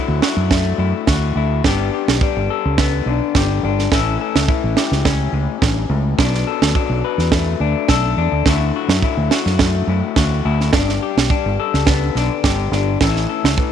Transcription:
Already playing: clean electric guitar D3 F#3 A3 E4 F#4
0.08 fingered electric bass D2
0.22 clean electric guitar F#4, snare
0.37 fingered electric bass F#2
0.51 clean electric guitar A3, kick, snare
0.78 fingered electric bass F#2, clean electric guitar A2 E4
1.07 fingered electric bass D2, clean electric guitar F#4, kick, snare
1.36 fingered electric bass D2, clean electric guitar E4
1.64 fingered electric bass G1, clean electric guitar G2 G3 B3 D4 G4, kick, snare
1.94 clean electric guitar G4
2.08 fingered electric bass B1, snare
2.21 clean electric guitar G3 D4, kick
2.36 fingered electric bass G1
2.50 clean electric guitar A4
2.65 fingered electric bass C#2
2.78 clean electric guitar B3, kick, snare
3.06 fingered electric bass B1, clean electric guitar D3 D4
3.35 fingered electric bass G1, clean electric guitar G4, kick, snare
3.63 fingered electric bass G1, clean electric guitar D4
3.79 snare
3.92 fingered electric bass A1, clean electric guitar A2 E3 C#4 E4 A4, kick, snare
4.21 clean electric guitar A4
4.35 fingered electric bass C#2, snare
4.48 clean electric guitar E3 E4, kick
4.64 fingered electric bass A1
4.77 clean electric guitar G4, snare
4.92 fingered electric bass C#2, snare
5.05 clean electric guitar C#4, kick, snare
5.32 fingered electric bass C#2, clean electric guitar A2, muted clean electric guitar stroke
5.62 fingered electric bass A1, clean electric guitar G2, kick, snare
5.90 fingered electric bass C#2, clean electric guitar A2
6.18 fingered electric bass B1, clean electric guitar B2 D4, kick, snare
6.35 snare
6.47 clean electric guitar A4
6.62 fingered electric bass D2, snare
6.75 clean electric guitar F#3 D4, kick
6.89 fingered electric bass B1
7.04 clean electric guitar B4
7.18 fingered electric bass E2, snare
7.32 clean electric guitar A3, kick, snare
7.60 fingered electric bass D2, clean electric guitar D4, muted clean electric guitar stroke
7.88 fingered electric bass B1, clean electric guitar A4, kick, snare
8.17 fingered electric bass E2, clean electric guitar D4
8.32 fingered electric bass D2
8.46 fingered electric bass D2, clean electric guitar D3 F#3 A3 E4 F#4, kick, snare
8.76 clean electric guitar F#4
8.88 fingered electric bass F#2, snare
9.02 clean electric guitar F#3 E4, kick
9.17 fingered electric bass D2
9.31 clean electric guitar F#4, snare
9.46 fingered electric bass F#2, snare
9.59 clean electric guitar A3, kick, snare
9.87 fingered electric bass F#2, clean electric guitar A2 E4
10.16 fingered electric bass D2, clean electric guitar F#4, kick, snare
10.45 fingered electric bass D2, clean electric guitar E4
10.61 snare
10.73 fingered electric bass G1, clean electric guitar G2 D4, kick, snare
10.89 snare
11.03 clean electric guitar G4
11.17 fingered electric bass B1, snare
11.30 clean electric guitar G3 D4, kick
11.46 fingered electric bass G1
11.60 clean electric guitar A4
11.74 fingered electric bass C#2, snare
11.87 clean electric guitar B3, kick, snare
12.15 fingered electric bass B1, clean electric guitar D3 D4, snare
12.44 fingered electric bass G1, clean electric guitar G4, kick, snare
12.71 fingered electric bass G1, clean electric guitar D4, snare
13.01 fingered electric bass A1, clean electric guitar A2 E3 C#4 E4 A4, kick, snare
13.16 snare
13.29 clean electric guitar A4
13.44 fingered electric bass C#2, snare
13.58 clean electric guitar E3, kick

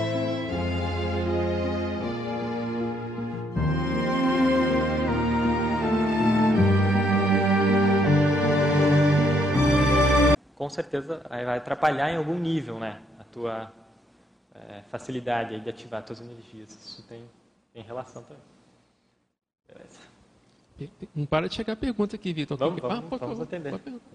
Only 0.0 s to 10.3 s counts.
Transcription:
Already playing: cello section A2, harp A2 E3 C4 E4 E5, grand piano E3 C4 E4, viola section A3 E4, violin section E4 C5 E5
0.02 harp A4
0.15 grand piano C4
0.27 harp C4
0.51 harp F2, grand piano F2, cello section F2, viola section G#3 F4, violin section G#4 C5 F5
0.76 harp C4
0.89 grand piano C4
1.02 harp G#4
1.26 grand piano F4, violin section D#5, harp F5
1.52 harp G#4
1.64 grand piano C4
1.77 harp C4
2.03 grand piano A#2, cello section A#2, harp A#2, viola section A#3 F4, violin section G#4 A#4 D5
2.29 harp D4
2.42 grand piano A#3
2.55 harp G#4
2.80 grand piano F4, harp F5
3.06 harp G#4
3.18 grand piano A#3
3.31 harp F3
3.55 grand piano D#2, double bass section D#2, timpani D#3, harp D#3, cello section C4, viola section D#4 F4, violin section G4 C6, oboe C5, clarinet C5, flute C6
3.59 french horn section C4
3.82 harp G3
3.94 grand piano A#3
4.07 harp G4
4.32 grand piano F4, harp F5
4.58 harp G4
4.70 grand piano A#3
5.07 grand piano A#2, cello section A#3, french horn section A#3, harp D#4, oboe A#4, clarinet A#4, flute A#5, violin section A#5
5.45 grand piano A#3
5.58 harp G4
5.81 french horn section A3, cello section A3, grand piano F4, oboe A4, clarinet A4, harp F5, flute A5, violin section A5
6.07 harp G4
6.20 grand piano A#2
6.32 harp A#3
6.55 harp G2, double bass section G2, grand piano G2, french horn section G3, cello section G3, clarinet G4, viola section G4, oboe G4, violin section A#4 G5, flute G5
6.82 harp A#3
6.94 grand piano A#3
7.06 harp G4
7.31 grand piano D4, viola section D4, harp D5
7.57 harp G4
7.69 grand piano A#3
7.82 harp A#3
8.05 french horn section D3, cello section D3, grand piano D3, harp D3, clarinet D4, oboe D4, flute D5, violin section D5
8.30 harp A#3
8.43 grand piano A#3
8.55 harp G4
8.79 grand piano D4, harp D5
9.04 harp G4
9.18 grand piano A#3
9.30 harp A#3
9.54 grand piano C2, double bass section C2, harp C3, viola section D#3, french horn section D4, cello section D4, violin section C5 D6, clarinet D5, oboe D5, flute D6
9.80 harp C4
9.92 grand piano C4
10.05 harp G4
10.28 grand piano D#3

